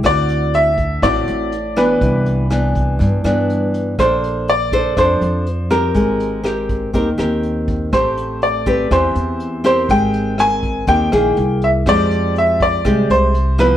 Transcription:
<<
  \new Staff \with { instrumentName = "Grand piano" } { \time 4/4 \key d \dorian \tempo 4 = 122 d''4 e''4 d''4. b'8~ | b'4 r2. | c''4 d''4 c''4. bes'8~ | bes'4 r2. |
c''4 d''4 c''4. c''8 | g''4 aes''4 g''4. e''8 | d''4 e''8 d''4 c''4 b'8 | }
  \new Staff \with { instrumentName = "Nylon-string guitar" } { \time 4/4 \key d \dorian << { <c' e' fis'>4. r8 <c' e' fis'>4 r8 <e b d'>8~ | <e b d'>4 <e b d'>4. <e b d'>4. | <d' a' c''>4 r8 <d' a' c''>8 <d' a' c''>4 r8 <c' g' bes'>8~ | <c' g' bes'>4 <c' g' bes'>4 <c' g' bes'>8 <c' g' bes'>4. |
<c' g'>4. <c' g' b'>8 <c' g'>4. <c' g' bes'>8~ | <c' g' bes'>4 <c' bes'>4 <c' g' bes'>8 <bes e' aes'>4. | <aes c' g'>2 <aes c' g'>4 r8 <f b e'>8 | } \\ { d2 a,2 | c2 g,2 | bes2 f2 | aes2 ees2 |
a2 e2 | aes2 ees4 r4 | f2 c2 | } >> }
  \new Staff \with { instrumentName = "Upright bass" } { \clef bass \time 4/4 \key d \dorian d,2 a,,8 a,,4. | c,2 g,8 g,4. | bes,,2 f,8 f,4. | aes,,2 ees,8 ees,4. |
a,,2 e,8 e,4. | aes,,2 ees,8 bes,,8 c,4 | f,2 c,8 c,4. | }
  \new DrumStaff \with { instrumentName = "Drums" } \drummode { \time 4/4 <hh bd ss>8 hh8 hh8 <hh bd>8 <hh bd ss>8 hh8 hh8 <hh ss>8 | <hh bd>8 hh8 <hh ss>8 <hh bd>8 <hh bd>8 <hh ss>8 hh8 hh8 | <hh bd ss>8 hh8 hh8 <hh bd>8 <hh bd ss>8 hh8 hh8 <hh ss>8 | <hh bd>8 hh8 <hh ss>8 <hh bd>8 <hh bd>8 <hh ss>8 hh8 <hh bd>8 |
<hh bd ss>8 hh8 hh8 <hh bd>8 <hh bd ss>8 hh8 hh8 <hh ss>8 | <hh bd>8 hh8 <hh ss>8 <hh bd>8 <hh bd>8 <hh ss>8 hh8 hh8 | <hh bd ss>8 hh8 hh8 <hh bd>8 <hh bd ss>8 hh8 hh8 <hh ss>8 | }
>>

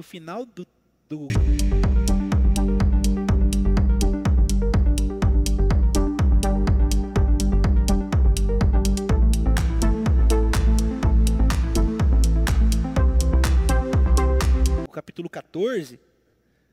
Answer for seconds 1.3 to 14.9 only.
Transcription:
<<
  \new Staff \with { instrumentName = "Synth stab" } { \time 4/4 \key a \phrygian \tempo 4 = 124 <g d' g'>4. <g d' g'>4 <g d' g'>4. | <g d' g'>4. <g d' g'>2~ <g d' g'>8 | <g d' g'>4. <g d' g'>4 <g d' g'>4. | <g d' g'>4. <g d' g'>4.~ <g d' g'>16 <g d' g'>8. |
<a e' a'>4. <a e' a'>4 <a e' a'>4. | <a e' a'>4. <a e' a'>2~ <a e' a'>8 | <c' g' c''>4. <c' g' c''>4 <c' g' c''>4. | }
  \new Staff \with { instrumentName = "Synth pluck" } { \time 4/4 \key a \phrygian g16 d'16 g16 g'16 g16 bes'16 g16 d'16 g16 g'16 g16 bes'16 g16 d'16 g16 g'16 | g16 d'16 g16 g'16 g16 bes'16 g16 d'16 g16 g'16 g16 bes'16 g16 d'16 g16 g'16 | g16 d'16 g16 g'16 g16 bes'16 g16 d'16 g16 g'16 g16 bes'16 g16 d'16 g16 g'16 | g16 d'16 g16 g'16 g16 bes'16 g16 d'16 g16 g'16 g16 bes'16 g16 d'16 g16 g'16 |
e16 a16 e16 c'16 e16 e'16 e16 a16 e16 c'16 e16 e'16 e16 a16 e16 c'16 | e16 a16 e16 c'16 e16 e'16 e16 a16 e16 c'16 e16 e'16 e16 a16 e16 c'16 | e16 c'16 e16 e'16 e16 g'16 e16 c'16 e16 e'16 e16 g'16 r16 c'16 e16 e'16 | }
  \new Staff \with { instrumentName = "Analog synth bass" } { \clef bass \time 4/4 \key a \phrygian g,,8. g,,8. f,,16 r8 g,,8. g,,8. r16 | g,,8. g,,8. f,,16 r8 g,,8. g,,8. r16 | g,,8. g,,8. f,,16 r8 g,,8. g,,8. r16 | g,,8. g,,8. f,,16 r8 g,,8. g,,8. r16 |
a,,8. a,,8. g,,16 r8 a,,8. a,,8. r16 | a,,8. a,,8. g,,16 r8 a,,8. a,,8. r16 | c,8. c,8. bes,,16 r8 c,8. c,8. r16 | }
  \new DrumStaff \with { instrumentName = "Drums" } \drummode { \time 4/4 bd8 hh8 bd8 hh8 bd8 hh8 bd8 hh8 | bd8 hh8 bd8 hh8 bd8 hh8 bd8 hh8 | bd8 hh8 bd8 hh8 bd8 hh8 bd8 hh8 | bd8 hh8 bd8 hh8 bd8 hh8 bd8 hh16 hh16 |
bd8 hh8 <hc bd>8 hh8 bd8 hh8 <hc bd>8 hh8 | bd8 hh8 <hc bd>8 hh8 bd8 hh8 <hc bd>8 hh8 | bd8 hh8 <hc bd>8 hh8 bd8 hh8 <hc bd>8 hh8 | }
>>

